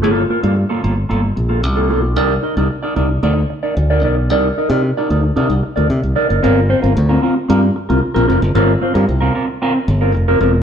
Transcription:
<<
  \new Staff \with { instrumentName = "Clean electric guitar" } { \time 4/4 \key g \minor \tempo 4 = 113 <bes f' a'>16 r16 <bes f' bes'>16 <bes f' a'>16 r16 <bes f' a'>16 <bes f' a'>16 r16 <bes f' a'>16 r8 <bes f' a'>16 r16 <bes f' a'>16 <bes f' a'>16 r16 | <ees' bes' d''>16 r16 <ees' bes' ees''>16 <ees' bes' d''>16 r16 <ees' bes' d''>16 <ees' bes' d''>16 r16 <ees' bes' d''>16 r8 <ees' bes' d''>16 r16 <ees' bes' d''>16 <ees' bes' d''>16 r16 | <ees' bes' d''>16 r16 <ees' bes' ees''>16 <ees' bes' d''>16 r16 <ees' bes' d''>16 <ees' bes' d''>16 r16 <ees' bes' d''>16 r8 <ees' bes' d''>16 r8 <ees' bes' d''>16 <ees' bes'>16 | <c' f' bes'>16 r16 <c' f' c''>16 <c' f' bes'>16 r16 <c' f' bes'>16 <c' f' bes'>16 r16 <c' f' bes'>16 r8 <c' f' bes'>16 r16 <c' f' bes'>16 <c' f' bes'>16 r16 |
<c' f' bes'>16 r16 <c' f' c''>16 <c' f' bes'>16 r16 <c' f' bes'>16 <c' f' bes'>16 r16 <c' f' bes'>16 r8 <c' f' bes'>16 r16 <c' f' bes'>16 <c' f' bes'>16 r16 | }
  \new Staff \with { instrumentName = "Fingered electric bass" } { \clef bass \time 4/4 \key g \minor g,,8 r16 g,8 r16 g,,8 g,,8 bes,,8 c,8 b,,8 | c,8 r16 c,16 r8 c,8 d,8 r8 d,8 b,,8 | c,8 r16 c8 r16 d,8 c16 c,16 r16 d,16 c16 c,16 r16 fis,,16 | g,,8. g,,16 d,8 r8 g,8 r16 c,16 r16 bes,,16 f,,16 fis,,16 |
g,,8 r16 g,16 c,8 r4 g,,8 f,,8 e,,8 | }
>>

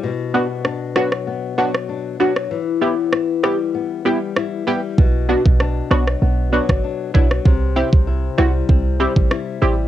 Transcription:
<<
  \new Staff \with { instrumentName = "Synth stab" } { \time 4/4 \key b \phrygian \tempo 4 = 97 r8 <b d' fis'>8 r8 <b d' fis'>8 r8 <b d' fis'>8 r8 <b d' fis'>8 | r8 <b e' g'>8 r8 <b e' g'>8 r8 <b e' g'>8 r8 <b e' g'>8 | r8 <b d' fis'>8 r8 <b d' fis'>8 r8 <b d' fis'>8 r8 <b d' e'>8 | r8 <c' e' g'>8 r8 <c' e' fis'>8 r8 <c' e' g'>8 r8 <c' e' g'>8 | }
  \new Staff \with { instrumentName = "Nylon-string guitar" } { \time 4/4 \key b \phrygian b,8 b8 d'8 fis8 b8 fis8 d'8 fis8 | e8 b8 e'8 g8 b8 g8 e'8 g8 | b,8 b8 d'8 fis8 b8 fis8 d'8 fis8 | c8 c'8 e'8 g8 c'8 g8 e'8 g8 | }
  \new Staff \with { instrumentName = "808-style bass" } { \clef bass \time 4/4 \key b \phrygian r1 | r1 | b,,8. b,,8. b,,8 b,,8. g,,16 r8 b,,8 | c,8. c,8. c,8 c,8. a,,16 r8 a,,8 | }
  \new DrumStaff \with { instrumentName = "Drums" } \drummode { \time 4/4 r4 ss8 ss16 ss16 r8. ss16 r8. ss16 | r4 ss8 ss8 r4 ss4 | bd8. bd16 ss8 ss16 ss16 r8. <bd ss>16 r8 bd16 ss16 | bd8. bd16 r8 ss8 bd8. bd16 ss4 | }
>>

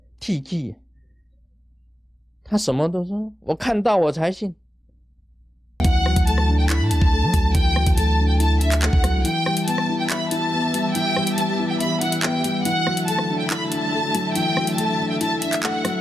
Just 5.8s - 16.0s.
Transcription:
<<
  \new Staff \with { instrumentName = "Violin section" } { \time 4/4 \key d \mixolydian \tempo 4 = 141 fis''4 a''8. g''16 b''8 a''4. | g''4 a''8. g''16 a''8 e''8 fis''4 | g''4 a''8. g''16 b''8 a''4. | g''4 a''8. g''16 b''8 fis''8 g''4 |
fis''4 a''8. g''16 b''8 a''4. | g''4 a''8. g''16 a''8 e''8 fis''4 | }
  \new Staff \with { instrumentName = "String section" } { \time 4/4 \key d \mixolydian r1 | r1 | <e b g' e''>1~ | <e b g' e''>1 |
<d fis a e''>1~ | <d fis a e''>1 | }
  \new Staff \with { instrumentName = "Felt piano" } { \time 4/4 \key d \mixolydian e8 fis8 a8 d'8 e'8 d'8 a8 fis8 | e8 fis8 a8 d'8 e'8 d'8 a8 fis8 | e8 g8 b8 e'8 e''8 e'8 b8 g8 | e8 g8 b8 e'8 e''8 e'8 b8 g8 |
e8 fis8 a8 d'8 e'8 d'8 a8 fis8 | e8 fis8 a8 d'8 e'8 d'8 a8 fis8 | }
  \new Staff \with { instrumentName = "808-style bass" } { \clef bass \time 4/4 \key d \mixolydian d,8. d,4. a,16 d,16 d,8 fis16 d,8 | d,8. d,16 d,2~ d,16 d,8 c,16 | r1 | r1 |
r1 | r1 | }
  \new DrumStaff \with { instrumentName = "Drums" } \drummode { \time 4/4 <hh bd>8 ss16 <hh bd>16 hh16 ss8. <hc hh>8 hh16 bd16 r8 <hh bd>8 | <hh bd>8 ss16 <hh bd>16 hh4 hh8 hh16 <hc hh>16 hc16 bd16 <hh ss>8 | hh8 ss16 hh16 hh16 ss8. <hc hh>8 hh8 r8 hh8 | hh8 ss16 hh16 hh4 hh8 hh16 hh16 hc8 hh8 |
hh8 ss16 hh16 hh16 ss8. <hc hh>8 hh8 r8 hh8 | hh8 ss16 hh16 hh4 hh8 hh16 <hc hh>16 hc8 <hh ss>8 | }
>>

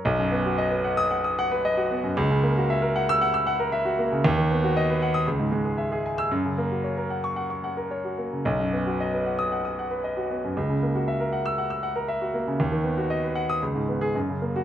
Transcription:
\new Staff \with { instrumentName = "Grand piano" } { \time 4/4 \key b \major \tempo 4 = 115 << { r4. r16 dis'''8 r4. r16 | r4. r16 e'''8 r4. r16 | r4. r16 dis'''16 r4. r16 e'''16 | r4. r16 cis'''8 r4. r16 |
r4. r16 dis'''8 r4. r16 | r4. r16 e'''8 r4. r16 | r4. r16 dis'''16 r8. gis'16 r8. fis'16 | } \\ { b,,16 fis,16 b16 fis'16 dis''16 b'16 fis''8 fis''16 dis'''16 fis''16 b'16 dis''16 fis'16 b16 fis,16 | cis,16 cis16 ais16 fis'16 e''16 ais'16 fis''8 fis''16 e'''16 fis''16 ais'16 e''16 fis'16 ais16 cis16 | dis,16 dis16 b16 fis'16 dis''16 b'16 fis''8 cis,16 gis,16 gis16 gis'16 e''16 gis'16 gis''8 | fis,16 cis16 ais16 fis'16 cis''16 ais'16 fis''8 fis''16 cis'''16 fis''16 ais'16 cis''16 fis'16 ais16 cis16 |
b,,16 fis,16 b16 fis'16 dis''16 b'16 fis''8 fis''16 dis'''16 fis''16 b'16 dis''16 fis'16 b16 fis,16 | cis,16 cis16 ais16 fis'16 e''16 ais'16 fis''8 fis''16 e'''16 fis''16 ais'16 e''16 fis'16 ais16 cis16 | dis,16 dis16 b16 fis'16 dis''16 b'16 fis''8 cis,16 gis,16 b8 fis,16 cis16 ais8 | } >> }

